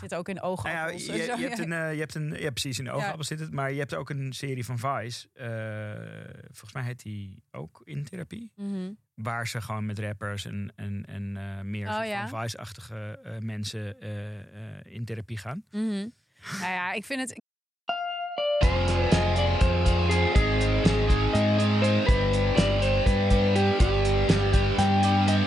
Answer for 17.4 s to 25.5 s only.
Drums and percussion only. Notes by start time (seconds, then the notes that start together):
18.63 kick, closed hi-hat
18.88 snare, closed hi-hat
19.12 snare, closed hi-hat
19.36 closed hi-hat
19.61 kick, closed hi-hat
19.86 kick, closed hi-hat
20.11 closed hi-hat
20.36 kick, closed hi-hat
20.61 closed hi-hat
20.85 snare, closed hi-hat
21.10 kick, closed hi-hat
21.35 closed hi-hat
21.60 closed hi-hat
21.84 closed hi-hat
22.09 kick, closed hi-hat
22.33 closed hi-hat
22.57 snare, closed hi-hat
22.82 closed hi-hat
23.06 kick, closed hi-hat
23.30 kick, closed hi-hat
23.56 closed hi-hat
23.80 kick, closed hi-hat
24.05 closed hi-hat
24.29 snare, closed hi-hat
24.53 kick, closed hi-hat
24.79 snare, closed hi-hat
25.03 closed hi-hat
25.28 closed hi-hat